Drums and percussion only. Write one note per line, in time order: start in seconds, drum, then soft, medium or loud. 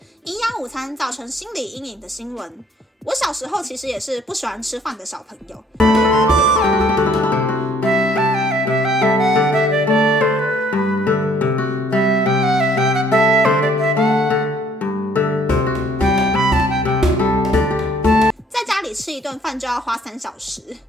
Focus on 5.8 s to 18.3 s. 5.95 djembe slap medium
6.04 djembe slap soft
6.13 djembe slap soft
6.30 djembe tone medium
6.30 djembe bass medium
6.38 djembe slap medium
6.64 djembe bass soft
6.80 djembe bass soft
6.97 djembe slap medium
7.14 djembe slap medium
15.50 djembe tone medium
15.50 djembe bass medium
15.58 djembe slap soft
15.75 djembe slap soft
16.01 djembe tone medium
16.01 djembe bass medium
16.18 djembe slap medium
16.52 djembe tone medium
16.52 djembe bass medium
16.60 djembe slap soft
16.68 djembe slap soft
17.03 djembe slap medium
17.03 djembe tone medium
17.03 djembe bass medium
17.45 djembe slap medium
17.53 djembe tone medium
17.53 djembe bass medium
17.62 djembe slap soft
17.79 djembe slap soft
18.04 djembe tone medium
18.04 djembe bass medium
18.22 djembe slap medium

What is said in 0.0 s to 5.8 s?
营养午餐造成心理阴影的新闻。我小时候其实也是不喜欢吃饭的小朋友，